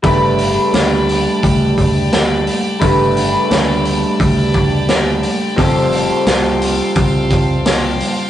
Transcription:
<<
  \new Staff \with { instrumentName = "Tonewheel organ" } { \time 4/4 \key g \mixolydian \tempo 4 = 87 << { <d'' b''>1~ | <d'' b''>1 | <f'' c'''>1 | } \\ { <g'' a''>1~ | <g'' a''>1~ | <g'' a''>1 | } >> }
  \new Staff \with { instrumentName = "Clean electric guitar" } { \time 4/4 \key g \mixolydian <g a d' g' b'>1 | <g a d' g' b'>1 | <f g c' g' a'>1 | }
  \new Staff \with { instrumentName = "Picked electric bass" } { \clef bass \time 4/4 \key g \mixolydian g,,4 d,4 d,2 | g,,4 d,4 d,2 | f,,4 c,4 c,2 | }
  \new DrumStaff \with { instrumentName = "Drums" } \drummode { \time 4/4 <hho bd>8 hho8 <hho sn>8 hho8 <hho bd>8 <hho bd>8 <hho sn>8 hho8 | <hho bd>8 hho8 <hho sn>8 hho8 <hho bd>8 <hho bd>8 <hho sn>8 hho8 | <hho bd>8 hho8 <hho sn>8 hho8 <hho bd>8 <hho bd>8 <hho sn>8 hho8 | }
>>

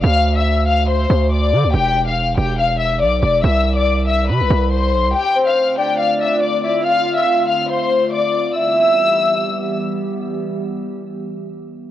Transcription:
<<
  \new Staff \with { instrumentName = "Violin section" } { \time 4/4 \key e \phrygian \tempo 4 = 141 <f'' f'''>8. <e'' e'''>8. <f'' f'''>8 <c'' c'''>4 <d'' d'''>4 | <g' g''>8. <f'' f'''>8. <g' g''>8 <f'' f'''>8 <e'' e'''>8 <d'' d'''>8 <d'' d'''>8 | <e'' e'''>8. <d'' d'''>8. <e'' e'''>8 <b' b''>4 <c'' c'''>4 | <g' g''>8. <f'' f'''>8. <g' g''>8 <f'' f'''>8 <e'' e'''>8 <d'' d'''>8 <d'' d'''>8 |
<f'' f'''>8. <e'' e'''>8. <f'' f'''>8 <c'' c'''>4 <d'' d'''>4 | e'''2. r4 | r1 | }
  \new Staff \with { instrumentName = "Soft synth lead" } { \time 4/4 \key e \phrygian r1 | r1 | r1 | r8 c''4 d''2 e''8 |
f''2 r2 | e''2. r4 | r1 | }
  \new Staff \with { instrumentName = "Ambient pad" } { \time 4/4 \key e \phrygian << { r1 | r1 | r1 | <d c' f'>1~ |
<d c' f'>1 | <e g b g'>1~ | <e g b g'>1 | } \\ { r1 | r1 | r1 | a1 |
a1 | r1 | r1 | } >> }
  \new Staff \with { instrumentName = "808-style bass" } { \clef bass \time 4/4 \key e \phrygian d,2~ d,8 d,4 d16 d,16 | e,,4. e,,4. b,,8 e,,8 | c,2 c16 c,16 c,4 b,,16 c,16 | r1 |
r1 | r1 | r1 | }
>>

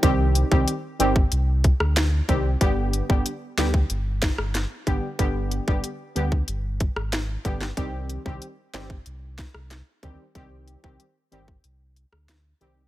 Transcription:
<<
  \new Staff \with { instrumentName = "Synth stab" } { \time 4/4 \key c \minor \tempo 4 = 93 <ees g c' g'>8. <ees g c' g'>16 r8 <ees g c' g'>16 r4. r16 <ees g c' g'>16 r16 | <d g b g'>8. <d g b g'>16 r8 <d g b g'>16 r4. r16 <d g b g'>16 r16 | <d g b g'>8. <d g b g'>16 r8 <d g b g'>16 r4. r16 <d g b g'>16 r16 | <ees g c' g'>8. <ees g c' g'>16 r8 <ees g c' g'>16 r4. r16 <ees g c' g'>16 r16 |
<ees g c' g'>8. <ees g c' g'>16 r8 <ees g c' g'>16 r4. r16 <ees g c' g'>16 r16 | }
  \new Staff \with { instrumentName = "Sub bass" } { \clef bass \time 4/4 \key c \minor c,8. c,16 r8 g,,8 c,8. d,8. c,8 | g,,8. g,,16 r8 d,8 g,,8. g,,8 r16 aes,,16 r16 | g,,8. g,,16 r8 d,8 g,,8. aes,,8. g,,8 | c,8. c,16 r8 g,,8 c,8. c,8 r16 d,16 r16 |
c,8. c,16 r8 g,,8 c,8. d,8. c,8 | }
  \new DrumStaff \with { instrumentName = "Drums" } \drummode { \time 4/4 <hh bd>8 hh16 bd16 hh8 hh16 bd16 hh8 <hh bd>16 ss16 <hh sn>8 <hh bd>8 | <hh bd>8 hh16 bd16 hh8 <hh sn>16 bd16 hh8 <hh bd sn>16 ss16 <hh sn>8 <hh bd>8 | <hh bd>8 hh16 bd16 hh8 hh16 bd16 hh8 <hh bd>16 ss16 <hh sn>8 <hh bd>16 sn16 | <hh bd>8 hh16 bd16 hh8 <hh sn>16 bd16 hh8 <hh bd sn>16 ss16 <hh sn>8 <hh bd>8 |
<hh bd>8 hh16 bd16 hh8 hh16 bd16 hh8 hh16 ss16 <hh sn>8 hh8 | }
>>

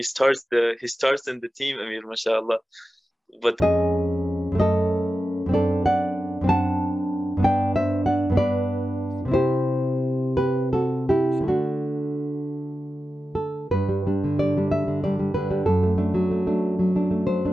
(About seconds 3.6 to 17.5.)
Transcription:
\new Staff \with { instrumentName = "Nylon-string guitar" } { \time 6/8 \key fis \dorian \tempo 4. = 62 << { <gis' dis''>4. <a' dis''>4. | \key g \major <a' d''>8 <d'' fis''>4 <fis'' a''>4. | <d'' g''>8 <c'' e''>8 <d'' fis''>8 <b' d''>4. | <g' c''>4. <g' b'>8 <fis' a'>8 <e' g'>8 |
<d' fis'>2~ <d' fis'>8 a'8 | b'4 d''8 e''8 d''8 b'8 | a'2 r8 c''8 | } \\ { <eis, gis cis'>4. <fis, a cis'>4. | <fis, c' d'>4. <fis, c' d'>4. | <g, b d'>4. <g, b d'>4. | <c c' e'>2. |
<d a>2. | g,16 g16 <g d'>16 d16 g16 <g d'>8 d16 <g d'>16 g16 d16 <g d'>16 | fis,16 a16 <a d'>16 fis16 a16 <a d'>8 fis16 <a d'>16 a16 fis16 <a d'>16 | } >> }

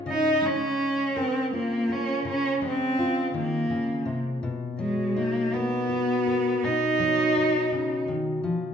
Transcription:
<<
  \new Staff \with { instrumentName = "Cello" } { \time 6/8 \key des \major \tempo 4. = 55 ees'8 des'4 c'8 bes8 des'8 | des'8 c'4 bes4 r8 | r8 aes8 bes8 ces'4. | ees'2 r4 | }
  \new Staff \with { instrumentName = "Steel-string acoustic guitar" } { \clef bass \time 6/8 \key des \major << { r4. bes'8 f'8 bes'8 | r4 f'2 | r4 ees'8 bes'8 ges'8 bes'8 | r4 ees'2 | } \\ { des8 aes2~ aes8 | des8 aes4 ees8 des8 c8 | ces8 ges2~ ges8 | ces8 ges4 des8 ees8 f8 | } >> }
>>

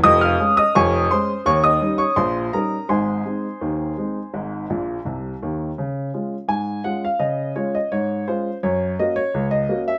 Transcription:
<<
  \new Staff \with { instrumentName = "Upright piano" } { \time 2/4 \key des \major \tempo 4 = 84 <ees'' ees'''>16 <f'' f'''>8 <ees'' ees'''>16 <des'' aes'' des'''>8 <c'' c'''>8 | <des'' des'''>16 <ees'' ees'''>8 <des'' des'''>16 <c'' c'''>8 <bes' bes''>8 | <c'' aes'' c'''>2~ | <c'' aes'' c'''>4 r4 |
r4 aes''8 ges''16 f''16 | ees''8 des''16 ees''16 des''8 c''8 | des''8 ees''16 des''8 ees''8 fes''16 | }
  \new Staff \with { instrumentName = "Upright piano" } { \clef bass \time 2/4 \key des \major <f,, f,>8 <aes des'>8 <f,, f,>8 <aes des'>8 | <ees, ees>8 <g des' ees'>8 <bes,, bes,>8 <g des' ees'>8 | <aes,, aes,>8 <aes c' ees'>8 <ees, ees>8 <aes c' ees'>8 | <aes,, aes,>8 <bes,, bes,>8 <c, c>8 <ees, ees>8 |
des8 <aes des' f'>8 aes,8 <aes des' f'>8 | des8 <aes des' f'>8 aes,8 <aes des' f'>8 | ges,8 <bes des' ges'>8 des,8 <bes des' ges'>8 | }
>>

